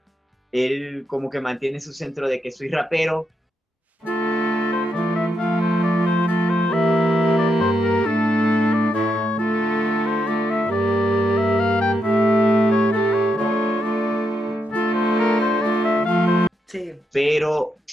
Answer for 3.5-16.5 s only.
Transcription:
4.05 D3 A3 F4 A4
4.73 C5
4.93 E3 A3 F4 D5
5.16 E5
5.38 F3 A3 F4 F5
5.61 C5
5.83 D5
6.06 C5
6.27 A3 F4 A4
6.50 C5
6.71 E3 A#3 G4 E5
7.38 D5
7.60 G2 C5
7.83 A#4
8.04 A2 A3 D4 A4
8.73 D5
8.93 A2 A3 E4 C#5
9.38 D3 A3 F4 A4
10.07 C5
10.27 A3 F4 D5
10.50 E5
10.70 G2 A#3 G4 D5
11.37 E5
11.60 F5
11.81 G5
12.03 A2 A3 G4 E5
12.71 C#5
12.92 A3 A4
12.97 G4
13.13 C#5
13.37 D3 A3 F4 C#5
13.82 A3 F4 D5
14.72 D3 A3 F4 A4
14.94 C5
15.19 A#4
15.41 C5
15.62 A3 F4 D5
15.85 E5
16.06 F3 A3 F4 F5
16.27 C5

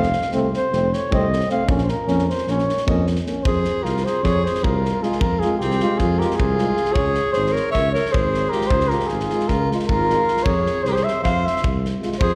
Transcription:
Already playing: F1 F5
0.03 snare
0.13 snare
0.22 snare
0.32 C2 A3 C4, snare
0.54 C5, snare
0.71 F1 A3 C4, snare
0.93 C#5, snare
1.11 C2 A3 C4 D#5, kick
1.33 snare
1.41 snare
1.49 A3 C4 F5, snare
1.67 A#1 A#3 C#4, kick
1.78 snare
1.83 C5
1.89 A#4, snare
2.07 F2 A#3 C#4, snare
2.19 snare
2.29 C5, snare
2.38 snare
2.47 A#1 A#3 C#4 C#5, snare
2.59 snare
2.69 snare
2.77 snare
2.87 F2 A#3 C#4 D#5, kick
3.07 snare
3.16 snare
3.26 A#3 C#4, snare
3.43 F2 G#4 C5, kick
3.65 snare
3.83 C2 F4 A#4, snare
3.97 snare
4.04 G#4 C5, snare
4.23 F2 G#4 C#5, kick, snare
4.45 G#4 C5, snare
4.55 snare
4.63 C2 F4 A#4, kick
4.85 snare
5.02 G#3 F4 G#4, snare
5.12 snare
5.20 F2 F4 A#4, kick
5.40 G#3 F4 G#4, snare
5.58 C2 C4 G4, snare
5.71 snare
5.80 G#3 F4, snare
5.97 F2 F4 G#4, kick, snare
6.19 G#3 F4 G4 A#4, snare
6.31 snare
6.35 F4 G#4
6.40 C2, kick
6.59 G#3 F4, snare
6.77 snare
6.85 snare
6.92 G#4 C#5, kick
6.97 C#2
7.14 snare
7.32 G#4 C5, snare
7.36 G#1
7.46 snare
7.52 A#4 C#5, snare
7.72 C#5 E5, kick, snare
7.76 C#2
7.93 A#4 C#5, snare
8.06 snare
8.12 G#1 G#4 C5, kick
8.34 snare
8.50 G#3 F4 G4 A#4, snare
8.61 snare
8.67 C5, kick
8.71 C#2 G#4
8.80 snare
8.89 G#3 F4 G4 A#4, snare
9.00 snare
9.07 G#1 F4 G#4, snare
9.20 snare
9.30 G#3 F4, snare
9.40 snare
9.48 C#2 F4 A#4, kick, snare
9.69 G#3 F4, snare
9.80 snare
9.88 G#1 F4 A#4, kick
10.08 G#3 F4, snare
10.28 snare
10.37 snare
10.43 F2 G#4 C#5, kick
10.66 snare
10.83 C2 G#4 C5, snare
10.89 G4 A#4
10.93 G#4 C5, snare
11.04 C5 E5
11.08 snare
11.23 F2 C5 F5, kick, snare
11.45 C5 E5, snare
11.56 snare
11.63 C2, kick
11.85 snare
12.01 G#3 F4, snare
12.12 snare
12.20 F2 G#4 C5, kick

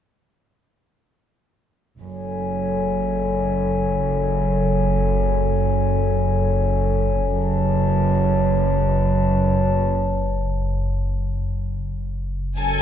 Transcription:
1.98 F#1 F#2 A4 C#5 G#5
7.26 F#1 F#2 B4 C#5 A5
12.57 F#1 F#2 A4 C#5 G#5, triangle

